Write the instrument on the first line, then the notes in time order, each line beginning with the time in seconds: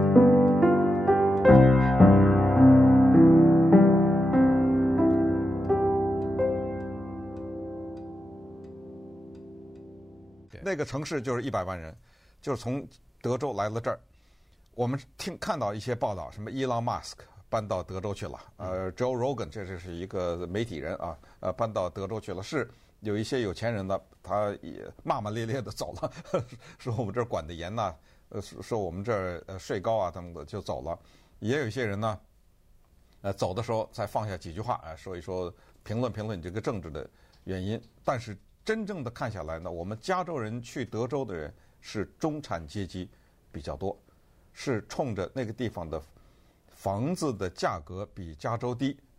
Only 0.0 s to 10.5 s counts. grand piano
Already playing: G2 D3 G3 D5
0.16 B3
0.62 F4
1.07 G4
1.45 C2 C5
2.00 G2
2.56 C3
3.14 E3
3.72 G3
4.33 C4
4.98 E4
5.69 G4
6.39 C5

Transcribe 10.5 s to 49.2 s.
那个城市就是一百万人，就是从德州来了这儿。我们听看到一些报道，什么伊朗马斯克。搬到德州去了，呃，Joe Rogan，这就是一个媒体人啊，呃，搬到德州去了。是有一些有钱人呢，他也骂骂咧咧的走了，说我们这儿管得严呐，呃，说我们这儿呃税高啊等等就走了。也有一些人呢，呃，走的时候再放下几句话啊，说一说评论评论你这个政治的原因。但是真正的看下来呢，我们加州人去德州的人是中产阶级比较多，是冲着那个地方的。房子的价格比加州低，